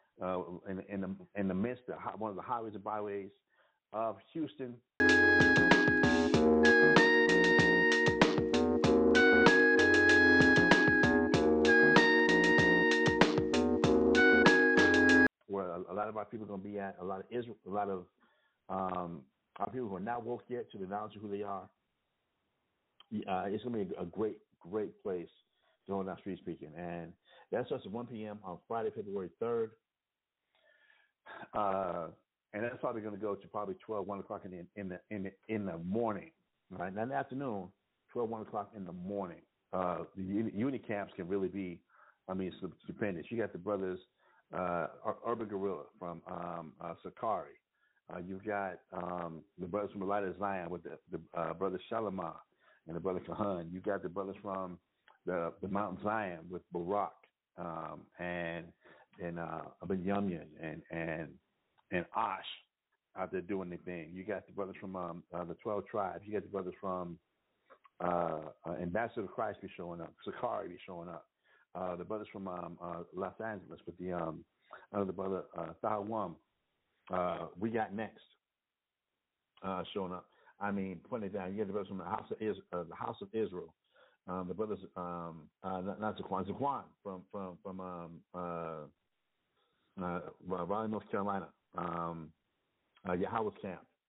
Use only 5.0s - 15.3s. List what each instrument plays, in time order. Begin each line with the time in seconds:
Already playing: analog synth bass F2, vibraphone C4 D#4 F4 G#4, muted trumpet G#5
5.09 closed hi-hat
5.40 kick, closed hi-hat
5.56 analog synth bass A#1, kick, closed hi-hat
5.71 snare, closed hi-hat
5.88 kick
6.03 analog synth bass E2, kick, open hi-hat
6.32 analog synth bass D#2, vibraphone A#3 D#4 F#4 A#4, kick, closed hi-hat
6.64 vibraphone A#3 D#4 F#4 A#4, muted trumpet G#5, closed hi-hat
6.82 analog synth bass G#1
6.96 muted trumpet A#5, snare, closed hi-hat
7.28 analog synth bass A#1, muted trumpet A#5, closed hi-hat
7.44 closed hi-hat
7.58 analog synth bass A#1, kick, closed hi-hat
7.91 closed hi-hat
8.06 kick, closed hi-hat
8.21 snare, closed hi-hat
8.38 kick
8.53 analog synth bass E2, closed hi-hat
8.82 analog synth bass D#2, vibraphone C4 D#4 F#4 A#4, kick, closed hi-hat
9.14 vibraphone C4 D#4 F#4 A#4, muted trumpet F#5, closed hi-hat
9.32 analog synth bass D#2
9.46 muted trumpet G#5, snare, closed hi-hat
9.76 analog synth bass F2, vibraphone C4 D#4 F4 G#4, muted trumpet G#5, closed hi-hat
9.94 closed hi-hat
10.09 closed hi-hat
10.40 kick, closed hi-hat
10.56 analog synth bass A#1, kick, closed hi-hat
10.71 snare, closed hi-hat
10.88 kick
11.03 analog synth bass E2, kick, closed hi-hat
11.32 analog synth bass D#2, vibraphone A#3 D#4 F#4 A#4, kick, closed hi-hat
11.64 vibraphone A#3 D#4 F#4 A#4, muted trumpet G#5, closed hi-hat
11.82 analog synth bass G#1
11.96 muted trumpet A#5, snare, closed hi-hat
12.28 analog synth bass A#1, muted trumpet A#5, closed hi-hat
12.44 closed hi-hat
12.58 analog synth bass A#1, kick, closed hi-hat
12.91 closed hi-hat
13.06 kick, closed hi-hat
13.21 snare, closed hi-hat
13.38 kick
13.53 analog synth bass E2, closed hi-hat
13.82 analog synth bass D#2, vibraphone C4 D#4 F#4 A#4, kick, closed hi-hat
14.14 vibraphone C4 D#4 F#4 A#4, muted trumpet F#5, closed hi-hat
14.32 analog synth bass D#2
14.45 muted trumpet G#5, snare, closed hi-hat
14.76 analog synth bass F2, vibraphone C4 D#4 F4 G#4, muted trumpet G#5, snare, closed hi-hat
14.94 closed hi-hat
15.09 closed hi-hat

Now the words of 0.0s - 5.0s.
uh, in, in the in the midst of one of the highways and byways of Houston,